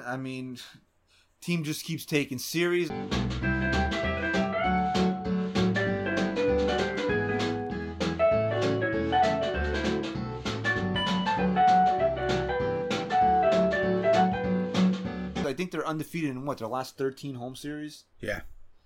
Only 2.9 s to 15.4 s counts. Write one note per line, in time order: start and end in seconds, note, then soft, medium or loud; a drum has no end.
2.90 3.10 G1 medium
2.90 3.01 D3 medium
2.90 3.01 G3 medium
2.90 3.01 B3 medium
2.90 3.01 D4 medium
2.90 3.01 G4 medium
3.11 3.41 B1 loud
3.11 3.23 D3 medium
3.11 3.22 G3 medium
3.11 3.23 B3 medium
3.11 3.23 D4 medium
3.11 3.23 G4 medium
3.11 snare medium
3.11 hi-hat pedal medium
3.30 snare soft
3.41 3.71 C2 loud
3.41 3.62 C3 medium
3.41 3.62 G3 soft
3.41 3.62 C4 medium
3.41 3.60 E4 medium
3.41 3.63 E4 medium
3.41 3.63 G4 medium
3.41 3.61 C5 medium
3.41 brush sweep soft
3.41 kick soft
3.61 3.90 E4 medium
3.61 3.93 C5 loud
3.72 3.90 D2 loud
3.72 3.83 C3 medium
3.72 3.84 G3 medium
3.72 3.84 C4 medium
3.72 3.84 E4 medium
3.72 3.84 G4 loud
3.72 snare medium
3.72 hi-hat pedal medium
3.91 4.03 G4 medium
3.91 4.04 E5 medium
3.91 snare medium
4.02 4.33 E2 medium
4.02 4.23 C3 medium
4.02 4.23 G3 medium
4.02 4.23 C4 medium
4.02 4.23 E4 medium
4.02 4.23 G4 medium
4.02 4.17 G4 medium
4.02 4.19 E5 medium
4.02 brush sweep medium
4.02 kick soft
4.17 4.22 B4 medium
4.22 4.33 E4 medium
4.22 4.34 C5 loud
4.33 4.63 F#2 loud
4.33 4.45 C3 medium
4.33 4.45 G3 medium
4.33 4.45 C4 medium
4.33 4.45 E4 medium
4.33 4.45 G4 medium
4.33 4.52 G4 medium
4.33 4.52 E5 loud
4.33 snare medium
4.33 hi-hat pedal medium
4.53 5.71 A4 medium
4.53 5.71 F#5 medium
4.64 4.94 D2 medium
4.64 4.84 D3 medium
4.64 4.84 F#3 medium
4.64 4.84 A3 medium
4.64 4.84 D4 medium
4.64 4.85 F#4 medium
4.64 brush sweep soft
4.64 kick soft
4.94 5.24 E2 medium
4.94 5.06 D3 medium
4.94 5.06 F#3 medium
4.94 5.06 A3 medium
4.94 5.06 D4 medium
4.94 5.06 F#4 medium
4.94 snare medium
4.94 hi-hat pedal medium
5.25 5.55 F#2 medium
5.25 5.45 D3 medium
5.25 5.45 F#3 medium
5.25 5.45 A3 medium
5.25 5.46 D4 medium
5.25 5.46 F#4 medium
5.25 brush sweep medium
5.25 kick soft
5.55 5.85 A2 medium
5.55 5.67 D3 medium
5.55 5.67 F#3 medium
5.55 5.67 A3 medium
5.55 5.67 D4 medium
5.55 5.67 F#4 medium
5.55 snare medium
5.55 hi-hat pedal medium
5.74 6.04 G4 medium
5.74 6.06 D5 loud
5.74 snare soft
5.86 6.35 G1 medium
5.86 6.06 D3 medium
5.86 6.07 G3 medium
5.86 6.07 B3 medium
5.86 6.07 D4 soft
5.86 6.07 G4 medium
5.86 brush sweep soft
5.86 kick soft
6.06 6.34 E4 medium
6.06 6.36 C5 loud
6.17 6.28 D3 medium
6.17 6.28 G3 medium
6.17 6.28 B3 medium
6.17 6.28 D4 medium
6.17 6.29 G4 medium
6.17 snare medium
6.17 hi-hat pedal medium
6.36 6.65 D4 medium
6.36 6.68 B4 loud
6.36 snare soft
6.47 6.96 D2 medium
6.47 6.68 D3 soft
6.47 6.68 G3 soft
6.47 6.68 B3 medium
6.47 6.68 D4 medium
6.47 6.68 G4 medium
6.47 brush sweep soft
6.47 kick soft
6.58 snare soft
6.67 6.78 F#4 medium
6.67 6.79 D5 loud
6.67 snare soft
6.78 6.89 D3 medium
6.78 6.89 G3 medium
6.78 6.89 B3 medium
6.78 6.90 D4 medium
6.78 6.90 G4 medium
6.78 6.96 G4 medium
6.78 6.98 C5 medium
6.78 snare medium
6.78 hi-hat pedal medium
6.96 7.09 D4 medium
6.96 7.09 B4 medium
6.96 snare soft
7.08 7.58 G#1 loud
7.08 7.29 E3 medium
7.08 7.29 G#3 medium
7.08 7.29 B3 medium
7.08 7.26 B3 medium
7.08 7.29 E4 soft
7.08 7.27 G#4 medium
7.08 7.29 G#4 medium
7.08 brush sweep soft
7.08 kick soft
7.29 7.68 B3 medium
7.29 7.68 G#4 medium
7.39 7.50 E3 medium
7.39 7.51 G#3 medium
7.39 7.51 B3 medium
7.39 7.51 E4 medium
7.39 7.51 G#4 medium
7.39 snare medium
7.39 hi-hat pedal medium
7.70 8.19 E2 medium
7.70 7.91 E3 medium
7.70 7.91 G#3 medium
7.70 7.91 B3 medium
7.70 7.91 E4 medium
7.70 7.91 G#4 medium
7.70 brush sweep soft
7.70 kick soft
8.00 8.12 E3 medium
8.00 8.12 G#3 medium
8.00 8.12 B3 medium
8.00 8.12 E4 medium
8.00 8.12 G#4 medium
8.00 snare medium
8.00 hi-hat pedal medium
8.19 8.48 A4 medium
8.19 8.51 E5 medium
8.31 8.80 A1 loud
8.31 8.51 C#3 medium
8.31 8.51 E3 medium
8.31 8.52 A3 medium
8.31 8.52 C#4 medium
8.31 8.52 A4 medium
8.31 brush sweep medium
8.31 kick soft
8.51 8.79 F#4 medium
8.51 8.79 D5 medium
8.61 8.73 C#3 medium
8.61 8.73 E3 medium
8.61 8.73 A3 medium
8.61 8.73 C#4 medium
8.61 8.73 A4 medium
8.61 snare medium
8.61 hi-hat pedal medium
8.82 9.10 E4 medium
8.82 9.10 C#5 medium
8.92 9.41 E1 medium
8.92 9.12 C#3 medium
8.92 9.13 E3 medium
8.92 9.13 A3 medium
8.92 9.13 C#4 medium
8.92 9.13 A4 medium
8.92 brush sweep medium
8.92 kick soft
9.12 9.22 A4 medium
9.12 9.22 F#5 loud
9.22 9.34 C#3 medium
9.22 9.34 E3 medium
9.22 9.34 A3 medium
9.22 9.34 C#4 medium
9.22 9.41 A4 medium
9.22 9.34 A4 medium
9.22 9.41 E5 medium
9.22 snare medium
9.22 hi-hat pedal medium
9.41 9.53 F#4 medium
9.41 9.53 D5 medium
9.41 snare soft
9.53 10.02 D2 loud
9.53 9.74 D3 medium
9.53 9.74 A3 soft
9.53 9.74 C4 soft
9.53 9.74 F#4 medium
9.53 9.72 F#4 medium
9.53 9.74 A4 medium
9.53 9.72 C5 medium
9.53 brush sweep soft
9.53 kick soft
9.64 snare soft
9.73 10.13 E4 medium
9.73 10.12 C5 medium
9.73 snare soft
9.83 9.95 D3 medium
9.83 9.95 A3 medium
9.83 9.95 C4 medium
9.83 9.95 F#4 medium
9.83 9.95 A4 medium
9.83 snare medium
9.83 hi-hat pedal medium
10.03 snare soft
10.15 10.41 B1 medium
10.15 10.35 D3 medium
10.15 10.35 A3 medium
10.15 10.35 C4 medium
10.15 10.35 F#4 medium
10.15 10.35 A4 medium
10.15 brush sweep medium
10.15 kick soft
10.44 10.71 A1 medium
10.44 10.56 D3 medium
10.44 10.56 A3 medium
10.44 10.56 C4 medium
10.44 10.57 F#4 medium
10.44 10.57 A4 medium
10.44 snare medium
10.44 hi-hat pedal medium
10.64 10.93 F#4 medium
10.64 10.94 D5 medium
10.64 snare soft
10.75 11.25 G1 loud
10.75 10.96 D3 soft
10.75 10.96 F#3 soft
10.75 10.96 B3 medium
10.75 10.96 D4 medium
10.75 10.96 G4 medium
10.75 brush sweep soft
10.75 kick soft
10.75 snare soft
10.94 11.24 D5 medium
10.94 11.26 B5 loud
10.94 kick medium
11.06 11.18 D3 medium
11.06 11.18 F#3 medium
11.06 11.18 B3 medium
11.06 11.18 D4 medium
11.06 11.18 G4 medium
11.06 snare medium
11.06 hi-hat pedal medium
11.25 11.37 C5 medium
11.25 11.38 A5 medium
11.25 snare soft
11.37 11.86 D2 medium
11.37 11.57 D3 medium
11.37 11.57 F#3 medium
11.37 11.57 B3 medium
11.37 11.57 D4 medium
11.37 11.58 G4 medium
11.37 11.44 B4 medium
11.37 11.44 G5 medium
11.37 brush sweep soft
11.37 kick soft
11.56 11.84 A4 medium
11.56 11.88 F#5 loud
11.67 11.79 D3 medium
11.67 11.79 F#3 medium
11.67 11.79 B3 medium
11.67 11.79 D4 medium
11.67 11.79 G4 medium
11.67 snare medium
11.67 hi-hat pedal medium
11.86 11.97 F#4 medium
11.86 11.99 D5 medium
11.86 snare soft
11.98 12.47 C2 medium
11.98 12.19 C3 medium
11.98 12.19 E3 soft
11.98 12.19 D4 medium
11.98 12.19 G4 medium
11.98 12.05 G4 medium
11.98 12.05 E5 medium
11.98 brush sweep soft
11.98 kick soft
12.17 12.45 F#4 medium
12.17 12.49 D5 loud
12.29 12.40 C3 medium
12.29 12.40 E3 medium
12.29 12.40 D4 medium
12.29 12.41 G4 medium
12.29 snare medium
12.29 hi-hat pedal medium
12.48 13.05 B4 medium
12.48 13.11 G5 medium
12.59 13.09 G1 medium
12.59 12.80 C3 medium
12.59 12.80 E3 medium
12.59 12.80 D4 medium
12.59 12.80 G4 medium
12.59 brush sweep soft
12.59 kick soft
12.90 13.01 C3 medium
12.90 13.01 E3 medium
12.90 13.02 D4 medium
12.90 13.02 G4 medium
12.90 snare medium
12.90 hi-hat pedal medium
13.09 13.38 A4 medium
13.09 13.42 F#5 medium
13.09 snare soft
13.21 13.70 D2 loud
13.21 13.41 D3 medium
13.21 13.41 F#3 medium
13.21 13.41 A3 medium
13.21 13.41 E4 medium
13.21 13.41 F#4 medium
13.21 brush sweep soft
13.21 kick soft
13.42 13.69 G4 medium
13.42 13.70 E5 loud
13.51 13.62 D3 medium
13.51 13.62 F#3 medium
13.51 13.63 A3 medium
13.51 13.63 E4 medium
13.51 13.63 F#4 loud
13.51 snare medium
13.51 hi-hat pedal medium
13.70 14.00 F#4 medium
13.70 14.00 D5 medium
13.70 snare soft
13.82 14.31 A1 medium
13.82 14.02 D3 medium
13.82 14.02 F#3 medium
13.82 14.02 A3 medium
13.82 14.03 E4 medium
13.82 14.03 F#4 medium
13.82 brush sweep soft
13.82 kick soft
14.03 14.13 G4 medium
14.03 14.14 E5 medium
14.13 14.24 D3 medium
14.13 14.24 F#3 medium
14.13 14.24 A3 medium
14.13 14.24 E4 medium
14.13 14.24 F#4 medium
14.13 14.20 A4 medium
14.13 14.20 F#5 medium
14.13 snare medium
14.13 hi-hat pedal medium
14.32 15.32 B4 medium
14.32 15.32 G5 medium
14.32 kick medium
14.43 14.92 G1 medium
14.43 14.63 D3 medium
14.43 14.64 F#3 medium
14.43 14.64 B3 medium
14.43 14.64 D4 medium
14.43 14.64 G4 medium
14.43 brush sweep soft
14.43 kick soft
14.74 14.85 D3 medium
14.74 14.85 F#3 medium
14.74 14.85 B3 medium
14.74 14.85 D4 medium
14.74 14.85 G4 loud
14.74 snare medium
14.74 hi-hat pedal medium
14.93 snare soft
15.04 15.44 D2 medium
15.04 15.25 D3 medium
15.04 15.25 F#3 medium
15.04 15.25 B3 medium
15.04 15.25 D4 medium
15.04 15.25 G4 medium
15.04 brush sweep soft
15.04 kick soft
15.35 15.44 D3 medium
15.35 15.44 F#3 medium
15.35 15.44 B3 medium
15.35 15.44 D4 medium
15.35 15.44 G4 medium
15.35 hi-hat pedal medium